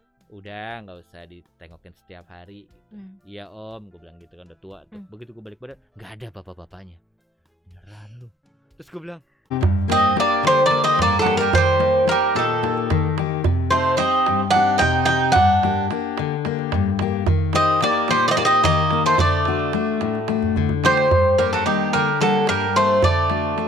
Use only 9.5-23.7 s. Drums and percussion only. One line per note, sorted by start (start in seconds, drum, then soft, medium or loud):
9.63 darbuka dum loud
9.90 darbuka tek medium
10.17 darbuka tek medium
10.45 darbuka tek medium
10.71 darbuka tek medium
10.86 darbuka tek soft
10.99 darbuka tek medium
10.99 darbuka dum medium
11.26 darbuka tek medium
11.53 darbuka dum loud
11.80 darbuka tek medium
12.08 darbuka tek medium
12.22 darbuka tek soft
12.36 darbuka tek medium
12.50 darbuka tek soft
12.64 darbuka tek medium
12.77 darbuka tek soft
12.90 darbuka tek medium
12.90 darbuka dum medium
13.18 darbuka tek medium
13.44 darbuka dum loud
13.72 darbuka tek medium
14.00 darbuka tek medium
14.26 darbuka tek medium
14.54 darbuka tek medium
14.68 darbuka tek soft
14.81 darbuka tek medium
14.81 darbuka dum medium
15.09 darbuka tek medium
15.36 darbuka dum loud
15.63 darbuka tek medium
15.91 darbuka tek medium
16.17 darbuka tek medium
16.45 darbuka tek medium
16.59 darbuka tek soft
16.72 darbuka tek medium
16.72 darbuka dum medium
16.99 darbuka tek medium
17.26 darbuka dum loud
17.53 darbuka tek medium
17.81 darbuka tek medium
18.08 darbuka tek medium
18.36 darbuka tek medium
18.50 darbuka tek soft
18.64 darbuka tek medium
18.64 darbuka dum medium
18.90 darbuka tek medium
19.18 darbuka dum medium
19.32 darbuka tek soft
19.45 darbuka tek medium
19.59 darbuka tek soft
19.73 darbuka tek medium
19.87 darbuka tek soft
20.01 darbuka tek medium
20.15 darbuka tek soft
20.28 darbuka tek medium
20.42 darbuka dum medium
20.56 darbuka dum medium
20.69 darbuka dum medium
20.84 darbuka tek medium
20.97 darbuka tek medium
21.11 darbuka dum loud
21.38 darbuka tek medium
21.52 darbuka tek soft
21.93 darbuka tek medium
22.21 darbuka tek medium
22.34 darbuka tek soft
22.47 darbuka tek medium
23.02 darbuka dum loud
23.30 darbuka tek medium
23.44 darbuka tek soft
23.58 darbuka tek medium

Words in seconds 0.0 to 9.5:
udah nggak usah ditengokin setiap hari Hmm. iya om gue bilang gitu kan udah tua tuh. Hmm. begitu gue balik badan nggak ada bapak-bapaknya beneran lu terus gue bilang